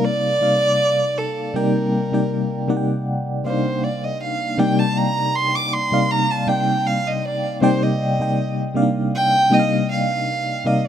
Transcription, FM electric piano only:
0.00 0.40 C3 loud
0.00 0.41 G3 loud
0.00 0.41 A#3 loud
0.00 0.42 D#4 medium
0.00 0.42 D5 medium
0.00 0.43 F5 loud
0.40 1.33 C3 medium
0.40 1.33 G3 medium
0.40 1.33 A#3 medium
0.40 1.33 D#4 medium
0.40 1.33 D5 medium
0.40 1.34 F5 medium
1.54 2.00 C3 medium
1.54 2.00 G3 medium
1.54 2.01 A#3 medium
1.54 2.01 D#4 medium
1.54 2.01 D5 medium
1.54 2.01 G5 loud
2.12 2.57 C3 medium
2.12 2.58 G3 medium
2.12 2.58 A#3 medium
2.12 2.58 D#4 medium
2.12 2.58 D5 medium
2.12 2.58 G5 medium
2.68 3.30 C3 medium
2.68 3.30 G3 medium
2.68 3.30 A#3 medium
2.68 3.30 D#4 medium
2.68 3.31 D5 medium
2.68 2.76 F#5 medium
2.77 3.34 G5 medium
3.44 4.36 C3 medium
3.44 4.37 G3 medium
3.44 4.37 A#3 medium
3.44 3.51 D4 medium
3.44 4.37 D5 medium
3.44 4.38 F5 medium
3.52 4.40 D#4 medium
4.58 5.65 C3 medium
4.58 5.65 G3 medium
4.58 5.65 A#3 medium
4.58 5.65 D#4 medium
4.58 5.66 D5 medium
4.58 5.66 G5 medium
5.92 6.37 C3 medium
5.92 6.37 G3 medium
5.92 6.37 A#3 medium
5.92 6.38 D#4 medium
5.92 6.38 D5 medium
5.92 6.38 F5 medium
6.47 7.40 C3 medium
6.47 7.40 G3 medium
6.47 7.40 A#3 medium
6.47 7.40 D#4 medium
6.47 7.41 D5 medium
6.47 7.41 G5 medium
7.61 8.08 C3 medium
7.61 8.08 G3 medium
7.61 8.08 A#3 medium
7.61 8.08 D#4 medium
7.61 8.08 D5 medium
7.61 8.09 G5 loud
8.20 8.65 C3 medium
8.20 8.65 G3 medium
8.20 8.65 A#3 medium
8.20 8.65 D#4 medium
8.20 8.66 D#5 medium
8.20 8.66 G5 medium
8.74 9.37 C3 medium
8.74 9.37 G3 medium
8.74 9.37 A#3 medium
8.74 8.82 D4 medium
8.74 9.38 D5 medium
8.74 9.38 F5 medium
8.82 9.41 D#4 medium
9.50 10.43 C3 medium
9.50 10.44 G3 medium
9.50 10.44 A#3 medium
9.50 10.44 D#4 medium
9.50 9.59 D#5 medium
9.59 10.48 F5 medium
10.64 10.88 C3 medium
10.64 10.88 G3 medium
10.64 10.88 A#3 medium
10.64 10.88 D#4 medium
10.64 10.88 D5 medium
10.64 10.88 F5 medium

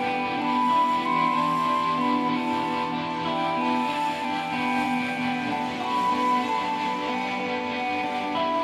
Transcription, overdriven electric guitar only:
0.00 0.37 E2 medium
0.00 0.38 B2 medium
0.00 0.38 E3 medium
0.00 0.39 G3 medium
0.00 0.39 D4 medium
0.00 0.36 E4 medium
0.37 0.70 G3 soft
0.37 0.70 D4 soft
0.37 0.70 E4 soft
0.41 0.68 E3 soft
0.69 1.32 E3 medium
0.69 1.34 G3 medium
0.69 1.36 D4 medium
0.74 1.36 E4 medium
1.33 1.97 E3 medium
1.33 1.98 G3 medium
1.33 1.99 D4 medium
1.38 2.00 E4 medium
1.96 3.25 E2 medium
1.96 3.25 B2 medium
1.96 3.23 E3 medium
2.01 3.25 G3 medium
2.01 3.27 D4 medium
2.01 3.27 E4 medium
3.24 3.86 E3 medium
3.24 3.88 G3 medium
3.24 3.90 D4 medium
3.29 3.91 E4 medium
3.87 4.52 E3 medium
3.87 4.53 G3 medium
3.87 4.55 D4 medium
3.92 4.54 E4 medium
4.50 5.79 B2 medium
4.50 5.78 F#3 medium
4.50 5.80 A3 medium
4.56 5.82 D4 medium
5.79 6.42 F#3 medium
5.79 6.44 A3 medium
5.79 6.46 D4 medium
5.84 6.46 F#4 medium
6.43 7.05 F#3 medium
6.43 7.07 A3 medium
6.43 7.10 D4 medium
6.48 7.10 F#4 medium
7.05 8.34 G3 medium
7.05 8.36 B3 medium
7.10 8.37 D4 medium
8.34 8.63 E3 medium
8.34 8.63 G3 medium
8.34 8.63 D4 medium
8.39 8.63 E4 medium

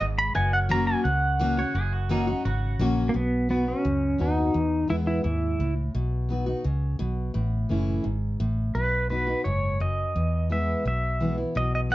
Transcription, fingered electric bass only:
0.01 0.30 G#1 medium
0.36 0.94 F#1 loud
1.05 1.63 C#2 medium
1.75 2.33 F#1 medium
2.45 2.75 G#1 medium
2.79 3.09 A#1 medium
3.15 3.73 B1 medium
3.85 4.15 C#2 medium
4.20 4.50 D#2 medium
4.55 4.84 E2 medium
4.90 5.20 E2 medium
5.25 5.55 D#2 medium
5.59 5.89 C#2 medium
5.95 6.53 B1 medium
6.65 6.95 C#2 medium
7.00 7.30 B1 medium
7.35 7.64 A1 medium
7.70 8.00 F#1 medium
8.05 8.35 G#1 medium
8.40 8.70 A1 medium
8.75 9.34 B1 medium
9.46 10.04 F#1 medium
10.16 10.74 E2 medium
10.85 11.44 B1 medium
11.56 11.95 B1 medium

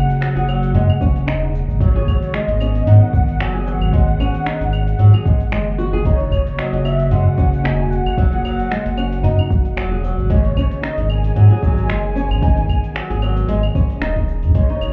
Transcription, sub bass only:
0.36 0.70 F#1 medium
0.74 0.86 F#2 medium
1.01 1.29 F#1 medium
1.27 1.64 E1 medium
1.68 2.03 G#1 loud
2.07 2.19 G#1 loud
2.48 2.83 G#1 loud
2.86 2.98 G#2 medium
3.13 3.41 G#1 medium
3.40 3.76 F#1 medium
3.80 4.15 G#1 loud
4.19 4.31 G#1 loud
4.60 4.95 G#1 medium
4.99 5.11 G#2 medium
5.25 5.53 G#1 medium
5.51 5.88 F#1 medium
5.93 6.28 F#1 loud
6.32 6.43 F#1 loud
6.73 7.07 F#1 medium
7.11 7.23 F#2 medium
7.38 7.66 F#1 medium
7.64 8.01 E1 medium
8.05 8.40 F#1 medium
8.44 8.56 F#1 loud
8.86 9.20 F#1 medium
9.24 9.35 F#2 medium
9.50 9.78 F#1 medium
9.77 10.13 E1 medium
10.18 10.53 G#1 loud
10.56 10.68 G#1 loud
10.98 11.32 G#1 loud
11.36 11.48 G#2 medium
11.63 11.91 G#1 medium
11.89 12.26 F#1 medium
12.30 12.65 G#1 medium
12.69 12.81 G#1 medium
13.10 13.45 G#1 medium
13.48 13.70 G#1 medium
13.75 13.87 G#1 medium
14.02 14.44 D#1 medium
14.43 14.52 G#2 loud
14.81 14.92 F#1 medium

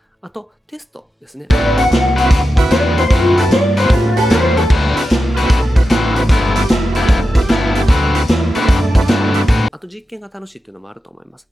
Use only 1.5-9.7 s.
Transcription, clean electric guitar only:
1.52 1.77 D5 medium
1.78 2.55 F#5 loud
2.72 2.97 D5 loud
2.98 3.11 C5 loud
3.12 3.37 F4 medium
3.39 3.51 A4 medium
3.52 3.77 D5 loud
3.79 3.91 C5 medium
3.92 4.17 F4 loud
4.18 4.30 A4 loud
4.31 4.56 C5 medium
4.57 4.70 A4 loud

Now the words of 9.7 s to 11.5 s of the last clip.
あと実験が楽しいっていうのもあると思います。